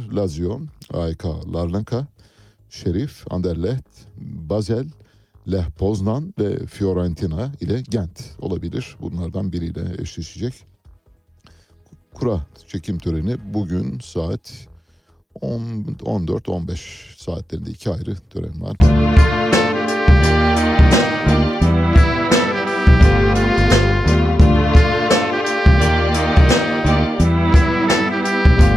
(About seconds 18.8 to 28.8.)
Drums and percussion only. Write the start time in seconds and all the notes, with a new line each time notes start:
18.81 kick, closed hi-hat
19.17 kick, closed hi-hat
19.52 snare, closed hi-hat
19.88 closed hi-hat
20.08 kick
20.23 closed hi-hat
20.56 closed hi-hat
20.79 kick
20.91 snare, closed hi-hat
21.28 closed hi-hat
21.61 closed hi-hat
21.96 kick, closed hi-hat
22.31 snare, closed hi-hat
22.67 open hi-hat
22.87 kick
23.01 kick, closed hi-hat
23.35 closed hi-hat
23.57 closed hi-hat
23.70 snare, closed hi-hat
24.07 closed hi-hat
24.40 kick, closed hi-hat
24.75 kick, closed hi-hat
25.10 snare, closed hi-hat
25.46 closed hi-hat
25.66 kick
25.81 closed hi-hat
26.14 closed hi-hat
26.36 kick, closed hi-hat
26.49 snare, closed hi-hat
26.86 closed hi-hat
27.19 closed hi-hat
27.54 kick, closed hi-hat
27.89 snare, closed hi-hat
28.25 closed hi-hat
28.45 kick
28.59 kick, closed hi-hat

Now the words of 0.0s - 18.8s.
Lazio, AEK Larnaca, Şerif, Anderlecht, Basel, Leh Poznan ve Fiorentina ile Gent olabilir. Bunlardan biriyle eşleşecek. Kura çekim töreni bugün saat 14-15 saatlerinde iki ayrı tören var.